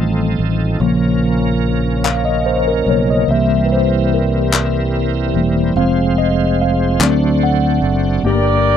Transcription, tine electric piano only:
Already playing: D#3 G3 A3
0.81 C#3 F3 A#3
2.04 F5
2.25 D#5
2.46 C5
2.67 A#4
2.88 C#3 F3 A#3 C#5
3.10 D#5
3.30 E3 G3 A#3 E5
3.64 B4
3.72 C5
4.14 A#4
5.36 E3 G3 A#3
5.76 F3 G#3 C4 F5
6.18 D#5
6.61 F5
7.02 F#3 A3 C4 D5
7.43 F#5
8.25 G2 A3 D4 G4 D5
8.31 A#3

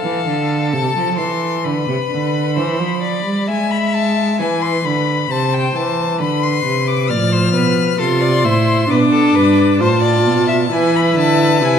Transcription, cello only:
0.03 E3
0.27 D3
0.73 C3
0.96 F3
1.18 E3
1.65 D3
1.88 C3
2.11 D3
2.57 E3
2.79 F3
3.25 G3
3.48 G#3
4.40 E3
4.86 D3
5.30 C3
5.76 E3
6.20 D3
6.65 C3
7.10 A2
7.54 B2
7.99 C3
8.44 A2
8.90 B2
9.36 G2
9.81 A2
10.26 B2
10.72 E3
11.17 D3
11.63 C3

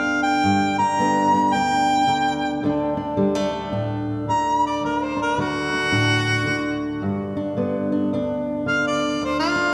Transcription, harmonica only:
Already playing: F5
0.23 G5
0.79 A#5
1.54 G5
4.30 A#5
4.66 D5
4.85 A#4
5.04 C5
5.22 A#4
5.40 F#4
8.68 F5
8.87 D5
9.25 C5
9.39 F4

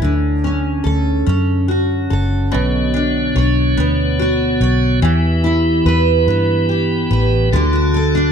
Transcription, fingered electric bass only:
0.03 D2
0.85 D2
1.27 F#2
2.11 F#1
2.53 B1
3.36 B1
3.77 D2
4.61 B1
5.02 E2
5.86 E2
6.27 G2
7.11 A1
7.53 D2

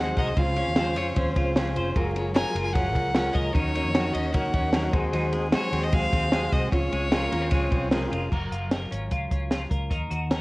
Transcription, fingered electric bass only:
Already playing: D#2
0.18 C2
0.37 C#2
0.67 D#2
0.97 F2
1.16 D#2
1.36 C#2
1.76 F1
1.96 F#1
2.55 F#1
2.95 C#2
3.35 C#2
3.55 D#2
3.84 F2
4.14 D#2
4.34 C#2
4.54 D#2
4.94 D#2
5.72 D#2
6.13 D#2
6.52 C2
6.72 C#2
6.92 C#2
7.32 D#2
7.52 C#2
7.72 C2
8.12 F1
8.32 F#1
8.51 F#1
8.92 G#1
9.11 C#2
9.31 C#2
9.71 C#2
9.91 D#2
10.11 D#2

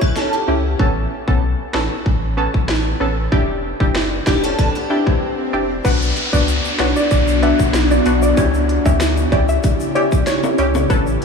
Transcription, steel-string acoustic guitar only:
0.01 B4
0.16 C#4 A4
0.33 B3 G4
4.27 B3 G4
4.44 C#4 A4
4.58 D4 B4
4.75 B3 G4

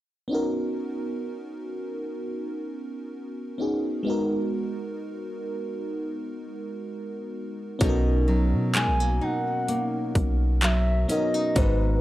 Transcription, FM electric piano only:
0.28 B3 C#4 D#4
0.33 F#4 A#4
3.58 B3 C#4 D#4 F#4 G#4
4.03 G#3 B3 D#4
4.08 F#4 A#4
7.79 B3 C#4 D#4 F#4 A4
7.89 A#4
11.08 B3 C#4 D#4 F#4 A#4
11.55 G#3 B3 D#4 F#4 B4

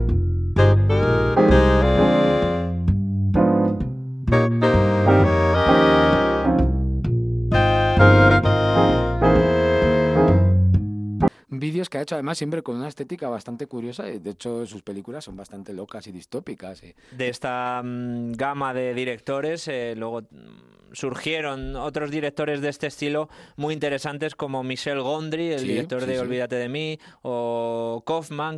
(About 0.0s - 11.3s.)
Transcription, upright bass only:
0.09 F1
0.56 G1
1.03 A#1
1.34 muted upright bass stroke
1.48 C2
1.95 D2
2.42 F2
2.88 G2
3.34 G#2
3.80 C3
4.27 A#2
4.74 G2
5.20 F2
5.66 D#2
6.13 C#2
6.59 C2
7.04 A#1
7.52 G#1
7.97 G1
8.43 G#1
8.89 A#1
9.35 E2
9.82 D#2
10.28 F#2
10.74 G#2
11.20 F2

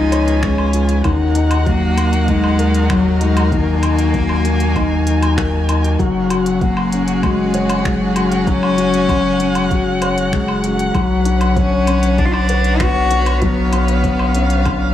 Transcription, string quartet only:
Already playing: F4 G#4 B4 G#5
1.04 D#4 F#4 A#4 F#5
3.52 G#5
5.99 C#4 F#4 G#4 F#5
10.94 D3 B4 C#5
13.42 F5

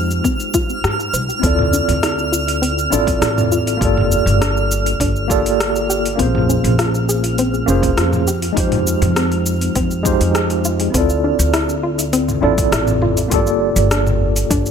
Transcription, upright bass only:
Already playing: F2
0.84 G#2
1.13 C2
1.43 D2
1.88 D2
2.92 A1
3.22 A1
3.81 G1
4.26 G1
5.00 G1
6.19 A#1
6.64 A#1
7.68 F1
7.98 F2
8.57 F2
9.02 F2
9.76 F2
10.21 F2
10.94 D2
11.39 D2
12.43 A1
12.72 A1
13.32 G1
13.76 G1
14.50 G1

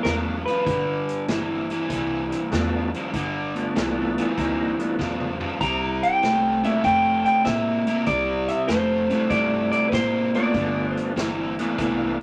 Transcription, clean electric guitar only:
0.03 A#4
0.46 B4
5.61 A#5
6.03 G5
6.65 E5
6.84 G5
7.25 G5
7.45 E5
8.07 D5
8.49 E5
8.68 C5
9.30 D5
9.72 D5
9.89 B4
9.94 C5
10.35 D5
10.90 C5

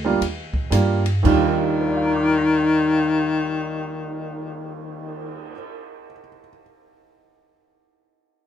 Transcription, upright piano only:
0.05 G3 A#3 D4 F4
0.70 G3 A#3 D4 F4
1.23 D#2 D#3 G3 D4 F4
1.81 A#4
1.88 D5
1.97 F5
2.06 A#5
2.15 D6
2.27 F6
2.38 A#6

